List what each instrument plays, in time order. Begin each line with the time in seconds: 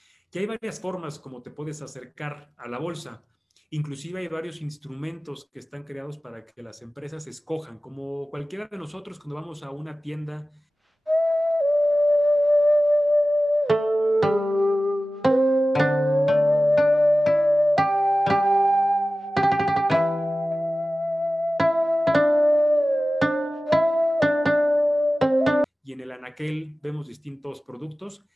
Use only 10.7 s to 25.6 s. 11.08 shakuhachi E5
11.50 shakuhachi E5
11.61 shakuhachi D5
13.69 koto A3, shakuhachi A4
14.22 koto G3, shakuhachi G4
15.24 koto C4
15.30 shakuhachi C5
15.75 koto D3, shakuhachi C5
15.79 koto D4
16.13 shakuhachi C#5
16.28 koto A3
16.36 shakuhachi D5
16.77 koto D4
17.26 koto E4
17.77 koto G4, shakuhachi G5
18.26 koto G3 G4, shakuhachi G5
19.36 koto G4, shakuhachi G5
19.43 koto G4
19.52 koto G4
19.60 koto G4
19.68 koto G4
19.76 koto G4
19.90 koto E3 E4, shakuhachi E5
21.60 koto E4, shakuhachi E5
22.07 koto E4
22.13 koto D4, shakuhachi D5
22.79 shakuhachi C#5
22.95 shakuhachi C5
23.21 koto D4
23.68 shakuhachi E5
23.72 koto E4
24.20 koto D4, shakuhachi D5
24.45 koto D4, shakuhachi D5
25.21 koto C4, shakuhachi C5 D5
25.41 shakuhachi E5
25.46 koto D4, shakuhachi D5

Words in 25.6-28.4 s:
y en el anaquel vemos distintos productos.